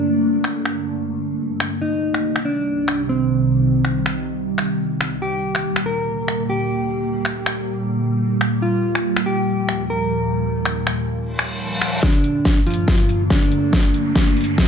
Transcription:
Already playing: G2 D3 A3 A#3 D4
0.44 finger snap
0.66 finger snap
1.60 finger snap
1.82 C2 C3 D#3 G3 D#4
2.14 finger snap
2.36 finger snap
2.45 D4
2.88 finger snap
3.09 C4
3.85 finger snap
4.06 finger snap
4.58 finger snap
5.01 finger snap
5.22 D2 A#2 A#3 G4
5.55 finger snap
5.76 finger snap
5.86 A#4
6.28 finger snap
6.50 G4
7.25 finger snap
7.46 finger snap
8.41 finger snap
8.62 D#2 F3 F4
8.95 finger snap
9.17 finger snap
9.26 G4
9.69 finger snap
9.90 A#4
10.65 finger snap
10.87 finger snap
11.18 reverse cymbal
11.39 finger snap
11.82 finger snap
12.03 G2 D3 A3 A#3 D4, kick, snare, closed hi-hat, riser
12.24 closed hi-hat
12.45 kick, snare, closed hi-hat
12.67 F3 F4, closed hi-hat
12.70 closed hi-hat
12.74 closed hi-hat
12.88 kick, snare, closed hi-hat
13.09 closed hi-hat
13.30 D3 D4, kick, snare
13.52 closed hi-hat
13.73 kick, snare, closed hi-hat
13.94 closed hi-hat
14.16 kick, snare, closed hi-hat
14.37 closed hi-hat
14.41 closed hi-hat
14.44 closed hi-hat
14.58 kick, snare, closed hi-hat

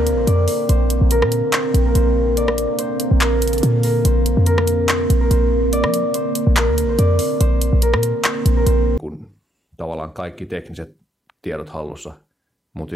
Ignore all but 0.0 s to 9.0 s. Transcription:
Already playing: D2 D3 A#3 C4 A#4 C5 D5
0.07 closed hi-hat
0.12 A#1
0.17 C5
0.27 F2 D5, closed hi-hat
0.48 open hi-hat
0.69 A#1 A#3 C5, closed hi-hat
0.90 closed hi-hat
1.01 A#1
1.11 A#4, closed hi-hat
1.22 A#2, cross-stick
1.32 closed hi-hat
1.52 C5, clap, closed hi-hat
1.74 A#1, closed hi-hat
1.86 A#4
1.95 A#1 C5, closed hi-hat
2.37 D5, closed hi-hat
2.48 cross-stick
2.58 closed hi-hat
2.79 C5, closed hi-hat
3.00 closed hi-hat
3.11 A#1
3.20 A#4, clap, closed hi-hat
3.42 closed hi-hat
3.48 closed hi-hat
3.53 A4, closed hi-hat
3.58 closed hi-hat
3.63 A#2, closed hi-hat
3.83 A#4, open hi-hat
4.05 A#1 C5, closed hi-hat
4.26 closed hi-hat
4.37 F2
4.46 A#4, closed hi-hat
4.58 cross-stick
4.67 closed hi-hat
4.88 C5, clap, closed hi-hat
5.10 A#1, closed hi-hat
5.21 A#4
5.31 A#1 C5, closed hi-hat
5.73 D5, closed hi-hat
5.84 F3, cross-stick
5.94 closed hi-hat
6.14 C5, closed hi-hat
6.35 closed hi-hat
6.47 A#1
6.56 A#4, clap, closed hi-hat
6.68 D2
6.78 closed hi-hat
6.83 A#1
6.89 C5
6.99 F2 D5, closed hi-hat
7.19 open hi-hat
7.40 A#1 D3 A#3 C4 C5, closed hi-hat
7.61 closed hi-hat
7.73 A#1
7.82 A#4, closed hi-hat
7.94 A#2, cross-stick
8.03 closed hi-hat
8.24 C5, clap, closed hi-hat
8.45 A#1, closed hi-hat
8.57 A#4
8.66 A#1 C5, closed hi-hat

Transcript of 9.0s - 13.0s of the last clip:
kuin, tavallaan kaikki tekniset tiedot hallussa, mutta